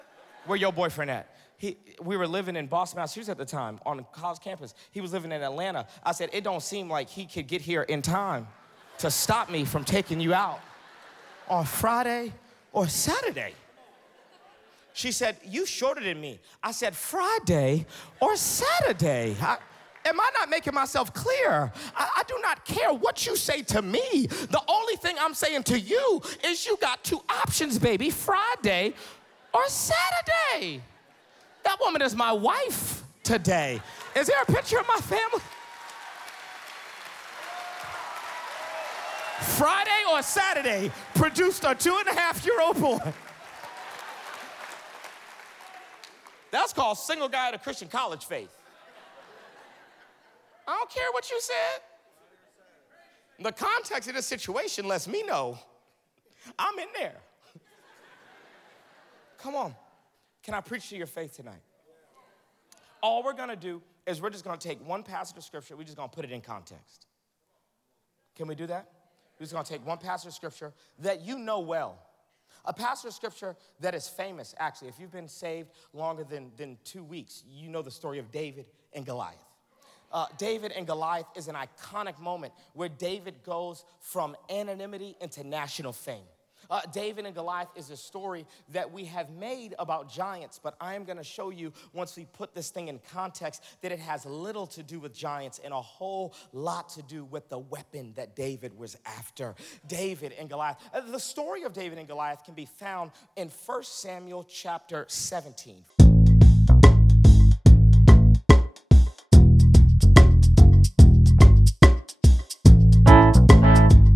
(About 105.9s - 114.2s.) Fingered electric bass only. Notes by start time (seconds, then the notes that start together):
106.00 A1
106.69 B1
106.84 A1
107.25 G#1
107.67 A1
108.08 A1
109.34 E1
110.03 F#1
110.17 E1
110.59 F#1
111.00 E1
111.41 G#1
112.66 A1
113.35 B1
113.50 A1
113.92 G#1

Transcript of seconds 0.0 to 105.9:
Where your boyfriend at? He, we were living in Boston, Massachusetts at the time on college campus. He was living in Atlanta. I said, it don't seem like he could get here in time to stop me from taking you out on Friday or Saturday. She said, You shorter than me. I said, Friday or Saturday. I, am I not making myself clear? I, I, do not care what you say to me. The only thing I'm saying to you is you got two options, baby Friday or Saturday. That woman is my wife today. Is there a picture of my family? Friday or Saturday produced a two and a half year old boy. That's called single guy at a Christian college faith. I don't care what you said. The context of this situation lets me know I'm in there. Come on. Can I preach to your faith tonight? All we're gonna do is we're just gonna take one passage of scripture, we're just gonna put it in context. Can we do that? We're just gonna take one passage of scripture that you know well. A passage of scripture that is famous, actually. If you've been saved longer than, than two weeks, you know the story of David and Goliath. Uh, David and Goliath is an iconic moment where David goes from anonymity into national fame. Uh, David and Goliath is a story that we have made about giants, but I am going to show you once we put this thing in context that it has little to do with giants and a whole lot to do with the weapon that David was after. David and Goliath. Uh, the story of David and Goliath can be found in 1 Samuel chapter 17.